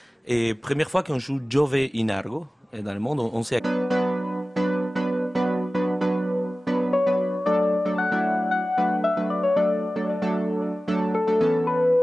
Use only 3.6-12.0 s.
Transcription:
3.64 F#3 B3 D4 B4
3.90 F#3 B3 D4 B4
4.56 F#3 B3 D4 B4
4.95 F#3 B3 D4 B4
5.35 F#3 B3 D4 B4
5.74 F#3 B3 D4 B4
6.01 F#3 B3 D4 B4
6.67 F#3 B3 D4 B4
6.93 C#5
7.06 F#3 B3 D4 B4
7.46 F#3 A3 D4 A4 D5
7.85 F#3 A3 D4 A4
7.98 F#5
8.11 F#3 A3 D4 E4
8.51 F#5
8.77 F#3 A3 D4 B4
9.04 E5
9.17 F#3 A3 D4 B4
9.30 D5
9.43 C#5
9.56 F#3 A3 D4 A4 D5
9.96 F#3 A3 D4 A4
10.22 F#3 A3 D4 A4
10.88 F#3 A3 D4 A4
11.15 A4
11.27 F#3 A3 D4 A4
11.40 E3 B3 C#4 A4
11.67 B4

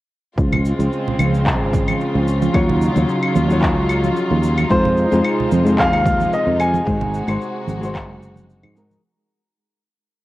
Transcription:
0.37 C#2 C#3 G#3 C4 F4, kick, shaker
0.53 muted conga, low conga, claves
0.65 shaker
0.79 C#2, muted conga, shaker
0.93 shaker
1.08 low conga
1.19 C#2, high conga, claves, shaker
1.34 shaker
1.46 kick, clap, shaker
1.61 G#1
1.73 kick, muted conga, shaker
1.88 high conga, claves, shaker
2.00 shaker
2.15 C#2, high conga
2.28 shaker
2.42 muted conga, high conga, shaker
2.53 D#2 F#3 D#4 F4 C#5, kick, claves, shaker
2.69 muted conga, low conga
2.82 shaker
2.95 D#2 F#3 D#4 F4 C#5, muted conga, shaker
3.09 shaker
3.23 claves
3.35 D#2, high conga, shaker
3.48 F#3 D#4 F4, shaker
3.52 C#5
3.62 kick, clap, shaker
3.77 C#2
3.89 claves, shaker
4.04 high conga, shaker
4.16 shaker
4.31 D#2, high conga
4.43 shaker
4.58 high conga, claves, shaker
4.70 F2 C3 G#3 D#4 F4 C5, kick, shaker
4.85 muted conga, low conga
4.97 shaker
5.11 F2 G#3 D#4 F4 C5, muted conga, shaker
5.24 claves, shaker
5.40 low conga
5.52 F2, high conga, shaker
5.63 G#3 D#4 F4, shaker
5.68 C5
5.79 F5, kick, clap, shaker
5.93 D#2, claves
6.06 kick, muted conga, shaker
6.20 high conga, shaker
6.33 D#5, shaker
6.47 F2, high conga
6.60 G#5, claves, shaker
6.74 muted conga, high conga, shaker
6.85 G#1 G#3 D#4 F#4 C5, kick, shaker
7.01 muted conga, low conga
7.14 shaker
7.27 G#1 G#3 D#4 F#4 C5, muted conga, claves, shaker
7.41 shaker
7.67 G#1, high conga, shaker
7.81 G#3 D#4 F#4, shaker
7.85 C5
7.95 kick, clap, claves, shaker
8.09 F#1
8.23 shaker
8.36 high conga, shaker
8.50 shaker
8.63 G#2, high conga, claves
8.75 G#3 D#4 F#4 A#4, shaker
8.91 high conga, shaker

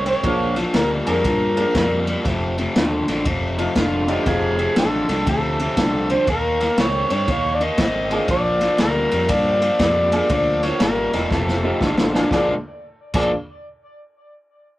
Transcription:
Already playing: C2
0.06 D#3 C4 C#5, ride
0.23 A#1 A#2 F3 G#3 A#3 D4 F4, kick, ride
0.56 A#2 F3, snare, ride
0.74 D2 A#2 G3 A#4, snare, ride
1.05 F2 A#2 F3 G3 G#3 A#3 D4 G#4 A#4, ride
1.24 G2 A#2 F3, kick, snare, ride
1.56 A#2 F3 G#3 A#3 D4 F4, ride
1.75 F2 A#2 G3, kick, snare, ride
2.07 A#2 G3, ride
2.25 F1 F2 C3, kick, snare, ride
2.58 F2 C3, ride
2.76 D#2 F2 D3, snare, ride
3.08 A1 F2 D3, snare, ride
3.25 F1 F2 C3, kick, ride
3.58 F2 C3 F3 A3 C4 D#4 F4, ride
3.75 F1 F2 D3 F4, kick, snare, ride
4.07 F2 D3 F3 A3 C4 D#4 F4 G4, ride
4.23 F1 F2 C3 F3 A3 C4 D#4 F4 G4, kick, snare, ride
4.28 G#4
4.59 F2 C3, ride
4.76 A1 F2 D3 A4, snare, ride
5.09 C2 F2 D3, snare, ride
5.27 D2 F2 C3 A4, kick, ride
5.59 F2 C3, ride
5.77 C2 F2 D3, kick, snare, ride
6.10 F2 D3 C5, ride
6.27 D#2 D#3 A#3 A#4, kick, ride
6.60 D#3 A#3, snare, ride
6.78 C#2 D#3 C4 C#5, snare, ride
7.10 G2 D#3 C4 C#5, ride
7.28 D#2 D#3 A#3 C#5, kick, snare, ride
7.54 D5
7.61 D#3 A#3 D#5, ride
7.78 G#1 D#3 C4, kick, snare, ride
8.10 D#3 G#3 A#3 C4 D4 F4 G#4, ride
8.28 A#1 A#2 F3 D5, kick, snare, ride
8.61 A#2 F3, snare, ride
8.78 D2 A#2 G3 A#4, snare, ride
9.11 F2 A#2 G3, ride
9.29 G2 A#2 F3 D5, kick, snare, ride
9.62 A#2 F3, ride
9.79 F2 A#2 G3, kick, snare, ride
10.12 A#2 G3 G#3 A#3 D4 F4 G#4, ride
10.29 D2 A#2 F3 D5, kick, ride
10.63 A#2 F3 C#5, snare, ride
10.80 G#1 A#2 G3 A#4, snare, ride
11.13 E1 A#2 G3 A3 C4 D#4 F4 A4, snare, ride
11.31 F1 F2 C3 A4, kick, snare
11.48 snare
11.63 F2 C3 A3 C4 D#4 F4 G4
11.81 A1 F2 D3, kick, snare
11.98 snare
12.13 F2 D3 G#3 A#3 D4 F4 G#4, snare
12.31 A#1 A#2 F3 G#3 A#3 D4 F4 G#4 D5, kick, snare
13.14 A#1 A#2 F3 G#3 A#3 D4 F4 G#4 D5, kick, crash

